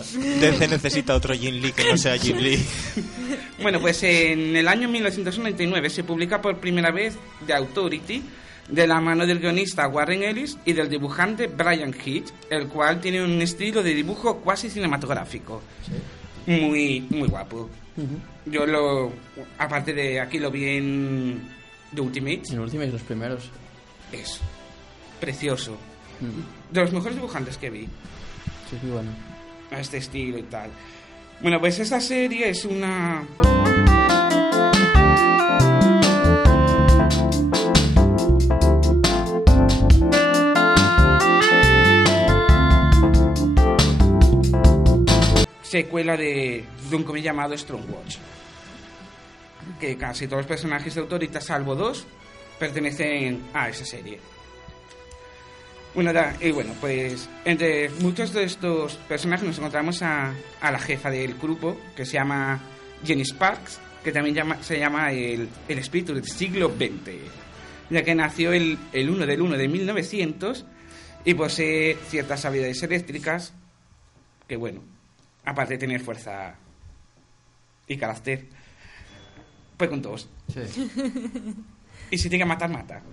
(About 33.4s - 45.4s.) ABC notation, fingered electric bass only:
X:1
M:7/4
L:1/16
Q:1/4=139
K:Dm
V:1 name="Fingered electric bass" clef=bass
G,,3 G,,2 z6 z G, z D,,2 z4 C,2 G,4 E,, z | D,,3 D,,8 z D,,2 G,,2 z C,,3 D,,4 A,,,2 z2 | G,,,3 G,,,2 z6 z G,, z D,,2 z4 C,,2 G,,4 G,,, z | D,,3 D,,8 z D,,2 G,,2 z C,,3 D,,2 =B,,,2 A,,,2 G,,,2 |]